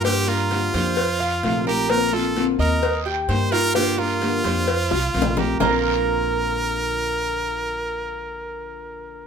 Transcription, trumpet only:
\new Staff \with { instrumentName = "Trumpet" } { \time 4/4 \key bes \major \tempo 4 = 129 g'8 f'2. g'8 | bes'8 a'4 bes'4 r8 c''8 bes'8 | g'8 f'2. g'8 | bes'1~ |
bes'1 | }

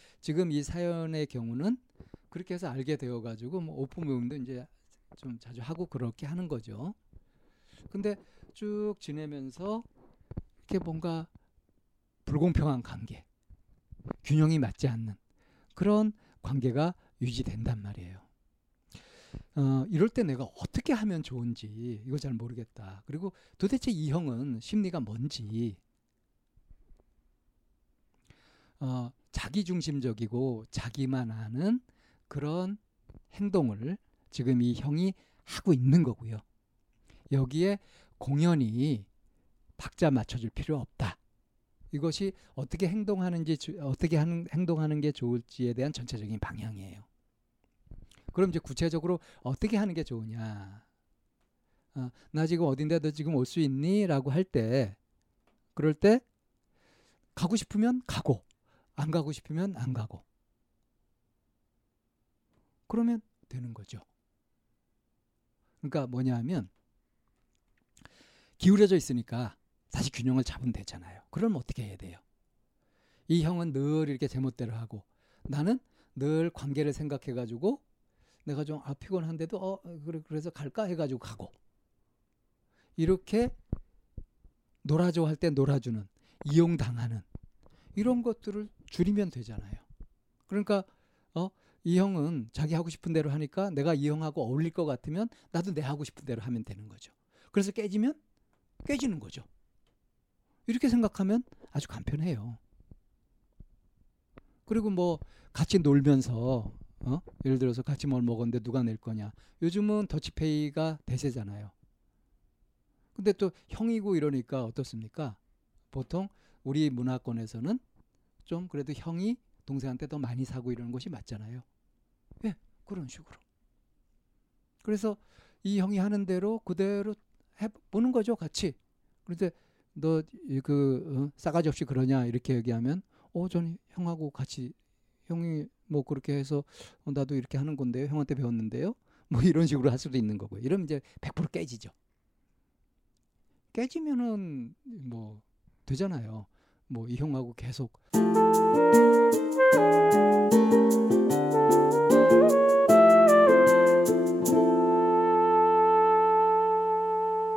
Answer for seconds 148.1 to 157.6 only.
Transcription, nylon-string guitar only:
\new Staff \with { instrumentName = "Nylon-string guitar" } { \time 4/4 \key f \major \tempo 4 = 152 << { <a e' g'>4. <d' c''>4. <ees' a' c''>8 r8 | <d' gis' cis''>8 r8 <aes d' ges'>4 <cis' g' bes'>8 <cis' g' bes'>4 <c' f' g'>8~ | <c' f' g'>4 <c' f' g'>8 r8 <bes d' g'>8 <bes f' aes'>4. | <a e' g'>4. <c' e' a'>4. <c' e' a'>4 |
<f c' e' a'>1~ | <f c' e' a'>1 | } \\ { f2 bes4 r4 | e4 r4 a2 | d2 e4 r4 | f2 f2 |
r1 | r1 | } >> }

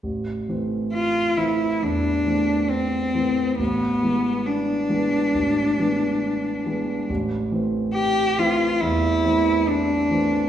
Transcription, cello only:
\new Staff \with { instrumentName = "Cello" } { \time 4/4 \key a \minor \tempo 4 = 69 r4 f'8 e'8 d'4 c'4 | b4 d'2. | r4 g'8 f'8 e'4 d'4 | }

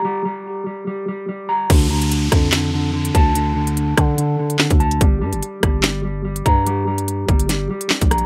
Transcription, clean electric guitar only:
\new Staff \with { instrumentName = "Clean electric guitar" } { \clef bass \time 4/4 \key d \minor \tempo 4 = 145 <g bes''>8 g4 g8 g8 g8 g8 bes''8 | d8 d4 d8 d8 d8 d8 a''8 | d8 d4 d8 d8 d8 d8 a''8 | g8 g4 g8 g8 g8 g8 bes''8 |
g8 g4 g8 g8 g8 g8 bes''8 | }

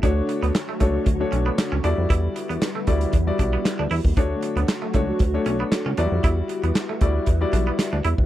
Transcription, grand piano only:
\new Staff \with { instrumentName = "Grand piano" } { \time 4/4 \key e \dorian \tempo 4 = 116 <a d' fis' cis''>4 r8 <a d' fis' cis''>8 r16 <a d' fis' cis''>4 r16 <g e' fis' d''>8~ | <g e' fis' d''>4 r8 <g e' fis' d''>8 r16 <g e' fis' d''>4 r8. | <a d' fis' cis''>4 r8 <a d' fis' cis''>8 r16 <a d' fis' cis''>4 r16 <fis g e' fis' d''>8~ | <fis g e' fis' d''>4 r8 <g e' fis' d''>8 r16 <g e' fis' d''>4 r8. | }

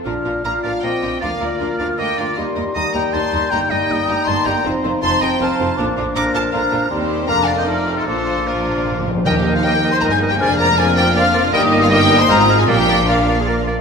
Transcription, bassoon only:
\new Staff \with { instrumentName = "Bassoon" } { \clef bass \time 3/4 \key bes \major \tempo 4 = 157 d'4 d'4 c'4 | bes2. | g4 g2 | g2. |
f4 f4 f4 | f4 f4 f4 | g4 bes4 a4 | f4 f4. r8 |
\key ees \major ees8 ees8 ees8 ees8 ees8 ees8 | f8 f8 f8 f8 f8 f8 | g8 g8 g8 g8 aes8 aes8 | bes8 bes8 bes8 bes8 bes8 bes8 | }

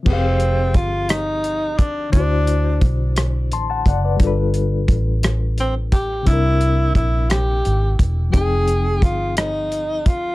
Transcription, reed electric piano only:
\new Staff \with { instrumentName = "Reed electric piano" } { \time 6/8 \key f \dorian \tempo 4. = 58 << { r2. | r2 <a'' c'''>16 <fis'' a''>16 <d'' fis''>16 <b' d''>16~ | <b' d''>16 r2 r8. | r2. |
r2. | } \\ { <f c' g' aes' f''>2. | <d d' e' fis' c''>2. | <g d' f' a' b'>2. | <c c' d' e' bes'>2. |
<f c' ees' aes' g''>2. | } >> }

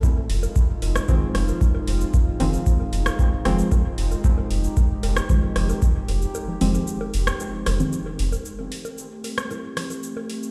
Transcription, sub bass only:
\new Staff \with { instrumentName = "Sub bass" } { \clef bass \time 4/4 \key f \lydian \tempo 4 = 114 r8 f,,8 r8 f,,8 r8 f,,8 r8 f,,8 | r8 f,,8 r8 f,,8 r8 f,,8 r8 f,,8 | r8 f,,8 r8 f,,8 r8 f,,8 r8 f,,8 | r8 f,,8 r8 f,,8 r8 f,,8 r8 f,,8 |
r1 | }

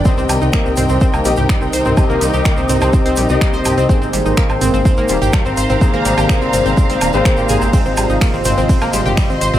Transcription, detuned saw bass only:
\new Staff \with { instrumentName = "Detuned saw bass" } { \clef bass \time 4/4 \key c \minor \tempo 4 = 125 r16 c,16 c,16 c,16 r16 c,16 c,16 c,16 r16 c,16 bes,,16 c,16 r16 c,16 c,16 c,16 | r16 c,16 c,16 c,16 r16 c,16 c,16 c,16 r16 c,16 bes,,16 c,16 r16 c,16 c,16 c,16 | r16 aes,,16 aes,,16 aes,,16 r16 aes,,16 aes,,16 aes,,16 r16 aes,,16 ees,,16 aes,,16 r16 aes,,16 aes,,16 aes,,16 | r16 aes,,16 aes,,16 aes,,16 r16 aes,,16 aes,,16 aes,,16 r16 aes,,16 ees,,16 aes,,16 r16 aes,,16 aes,,16 aes,,16 |
r16 aes,,16 aes,,16 aes,,16 r16 aes,,16 aes,,16 aes,,16 r16 aes,,16 aes,,16 aes,,16 r16 aes,,16 aes,,16 aes,,16 | }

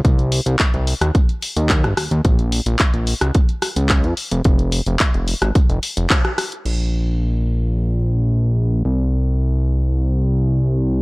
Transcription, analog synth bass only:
\new Staff \with { instrumentName = "Analog synth bass" } { \clef bass \time 4/4 \key bes \minor \tempo 4 = 109 c,8. c,16 r16 c,16 r16 ees,16 r8. ees,8 g,,16 ees,16 ees,16 | bes,,8. bes,,16 r16 bes,,16 r16 des,16 r8. des,8 f,16 r16 f,,16 | f,,8. f,,16 r16 f,,16 r16 aes,,16 r16 f,,16 r16 f,,16 r4 | bes,,1 |
c,1 | }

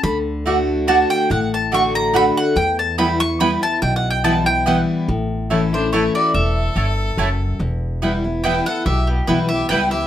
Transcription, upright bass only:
\new Staff \with { instrumentName = "Upright bass" } { \clef bass \time 3/4 \key e \dorian \tempo 4 = 143 d,2. | a,,2. | e,2. | b,,2. |
a,,2. | e,,4 g,,4 fis,,4 | e,,2. | b,,4 b,,4 cis,4 | }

